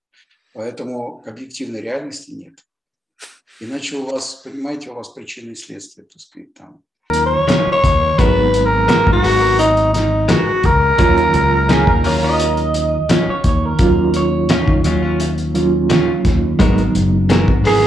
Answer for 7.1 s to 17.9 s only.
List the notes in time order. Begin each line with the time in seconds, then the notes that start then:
Already playing: D#2 F#3 A#3 C#4 F4 A#4
7.13 closed hi-hat
7.26 C#5
7.48 D#3 F#3 C#4 F4, snare, closed hi-hat
7.67 muted fingered electric bass stroke
7.72 C#5
7.84 D#2, kick, closed hi-hat
8.18 G#1 F#3 G#3 B3 D#4 F#4 A#4 B4, kick, closed hi-hat
8.54 closed hi-hat
8.66 A#4
8.88 G#3 B3 F#4 A#4, snare, closed hi-hat
9.07 G#2, kick
9.13 F#4
9.23 G#1 G#3 B3 F#4 A#4, open hi-hat
9.41 B3 F#4 A#4
9.59 D#4, closed hi-hat
9.77 closed hi-hat
9.94 D#4, snare, closed hi-hat
10.28 G#3 B3 F#4 A#4, snare, closed hi-hat
10.64 C#2 A#4, kick, closed hi-hat
10.98 D#2 D#3 F#3 A#3 C#4 F4, kick, closed hi-hat
11.17 closed hi-hat
11.34 C#2, closed hi-hat
11.69 D#3 F#3 C#4 F4 G#4, snare, closed hi-hat
11.87 D#2 A#4, kick
12.04 D#3 F#3 C#4 F4 C#5, open hi-hat
12.23 F#3 C#4 F4 D#5
12.40 closed hi-hat
12.57 closed hi-hat
12.74 closed hi-hat
13.09 D#3 F#3 C#4 F4, snare, closed hi-hat
13.28 C#5, muted fingered electric bass stroke
13.44 D#2 C#5, kick, closed hi-hat
13.65 A#4
13.79 D#2 F#3 A#3 C#4 F4, kick, closed hi-hat
14.14 C#5, closed hi-hat
14.49 D#3 F#3 C#4 F4, snare, closed hi-hat
14.68 D#3, kick
14.84 D#2 D#3 F#3 C#4 F4, closed hi-hat
15.03 F#3 C#4 F4
15.20 closed hi-hat
15.38 closed hi-hat
15.55 F#3 A#3 C#4 F4, closed hi-hat
15.90 D#3 F#3 C#4 F4, snare, closed hi-hat
16.25 D#2, kick, snare, closed hi-hat
16.59 G#1 F#3 G#3 B3 D#4 F#4 A#4, kick, closed hi-hat
16.78 closed hi-hat
16.95 F#1, closed hi-hat
17.30 G#3 B3 F#4 A#4, snare, closed hi-hat
17.48 G#1, kick
17.64 G#3 B3 F#4 G#4 A#4, snare, open hi-hat
17.82 A#4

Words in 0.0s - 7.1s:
Поэтому объективной реальности нет. Иначе у вас, понимаете, у вас причины и следствия, так сказать, там